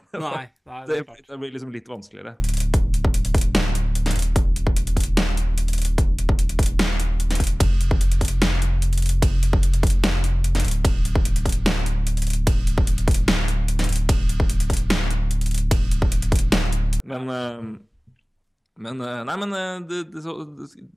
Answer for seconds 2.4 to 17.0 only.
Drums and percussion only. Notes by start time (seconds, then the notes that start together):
2.44 closed hi-hat
2.49 closed hi-hat
2.54 closed hi-hat
2.57 closed hi-hat
2.60 closed hi-hat
2.74 kick, closed hi-hat
2.94 closed hi-hat
3.05 kick
3.14 closed hi-hat
3.25 closed hi-hat
3.34 kick, closed hi-hat
3.38 closed hi-hat
3.41 closed hi-hat
3.55 snare, closed hi-hat
3.75 closed hi-hat
3.95 closed hi-hat
4.06 snare, closed hi-hat
4.11 closed hi-hat
4.16 closed hi-hat
4.19 closed hi-hat
4.22 closed hi-hat
4.36 kick, closed hi-hat
4.56 closed hi-hat
4.67 kick
4.76 closed hi-hat
4.87 closed hi-hat
4.97 kick, closed hi-hat
5.00 closed hi-hat
5.04 closed hi-hat
5.17 snare, closed hi-hat
5.37 closed hi-hat
5.58 closed hi-hat
5.68 closed hi-hat
5.73 closed hi-hat
5.78 closed hi-hat
5.82 closed hi-hat
5.85 closed hi-hat
5.98 kick, closed hi-hat
6.19 closed hi-hat
6.29 kick
6.39 closed hi-hat
6.49 closed hi-hat
6.59 kick, closed hi-hat
6.63 closed hi-hat
6.66 closed hi-hat
6.79 snare, closed hi-hat
7.00 closed hi-hat
7.20 closed hi-hat
7.31 snare, closed hi-hat
7.35 closed hi-hat
7.40 kick, closed hi-hat
7.44 closed hi-hat
7.47 closed hi-hat
7.60 kick, closed hi-hat, ride
7.81 closed hi-hat
7.91 kick
8.01 closed hi-hat
8.12 closed hi-hat
8.21 kick, closed hi-hat
8.25 closed hi-hat
8.28 closed hi-hat
8.42 snare, closed hi-hat
8.62 closed hi-hat
8.82 closed hi-hat
8.93 closed hi-hat
8.98 closed hi-hat
9.02 closed hi-hat
9.06 closed hi-hat
9.09 closed hi-hat
9.22 kick, closed hi-hat, ride
9.43 closed hi-hat
9.53 kick
9.63 closed hi-hat
9.74 closed hi-hat
9.83 kick, closed hi-hat
9.87 closed hi-hat
9.90 closed hi-hat
10.04 snare, closed hi-hat
10.24 closed hi-hat
10.44 closed hi-hat
10.55 snare, closed hi-hat
10.60 closed hi-hat
10.65 closed hi-hat
10.68 closed hi-hat
10.71 closed hi-hat
10.85 kick, closed hi-hat, ride
11.05 closed hi-hat
11.15 kick
11.25 closed hi-hat
11.36 closed hi-hat
11.45 kick, closed hi-hat
11.49 closed hi-hat
11.52 closed hi-hat
11.66 snare, closed hi-hat
11.86 closed hi-hat
12.07 closed hi-hat
12.17 closed hi-hat
12.22 closed hi-hat
12.27 closed hi-hat
12.30 closed hi-hat
12.33 closed hi-hat
12.47 kick, closed hi-hat, ride
12.67 closed hi-hat
12.78 kick
12.87 closed hi-hat
12.98 closed hi-hat
13.08 kick, closed hi-hat
13.11 closed hi-hat
13.14 closed hi-hat
13.28 snare, closed hi-hat
13.48 closed hi-hat
13.68 closed hi-hat
13.79 snare, closed hi-hat
13.84 closed hi-hat
13.89 closed hi-hat
13.93 closed hi-hat
13.96 closed hi-hat
14.09 kick, closed hi-hat, ride
14.29 closed hi-hat
14.40 kick
14.50 closed hi-hat
14.60 closed hi-hat
14.70 kick, closed hi-hat
14.73 closed hi-hat
14.77 closed hi-hat
14.90 snare, closed hi-hat
15.11 closed hi-hat
15.31 closed hi-hat
15.41 closed hi-hat
15.46 closed hi-hat
15.51 closed hi-hat
15.54 closed hi-hat
15.58 closed hi-hat
15.71 kick, closed hi-hat, ride
15.91 closed hi-hat
16.02 kick
16.12 closed hi-hat
16.22 closed hi-hat
16.32 kick, closed hi-hat
16.36 closed hi-hat
16.39 closed hi-hat
16.52 snare, closed hi-hat
16.72 closed hi-hat
16.93 closed hi-hat